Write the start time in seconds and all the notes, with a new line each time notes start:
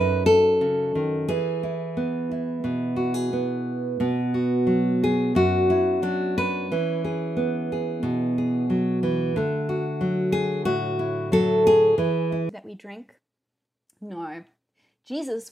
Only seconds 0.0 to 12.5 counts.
Already playing: F#2 F#3 D#4 B4
0.26 A4
0.61 C#3
0.95 D#3
1.28 E3 G#4
1.63 E4
1.97 B3
2.31 E4
2.64 B2
2.96 F#4
3.14 G#4
3.33 B3
4.00 B2 B3
4.34 F#4
4.67 F#3
5.04 G#4
5.35 F#2 F#4
5.70 E4
6.02 F#3 D4
6.38 B4
6.72 E3 C#4
7.04 G#4
7.37 B3
7.72 G#4
8.03 B2
8.38 G#4
8.70 F#3
9.03 E3
9.36 D3 A3
9.69 F#4
10.01 F#3
10.32 G#4
10.65 A2 F#4
10.99 E4
11.32 F#3 A4
11.67 G#4
11.98 E3 E4
12.32 E4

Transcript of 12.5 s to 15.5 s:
that we drink? No. Jesus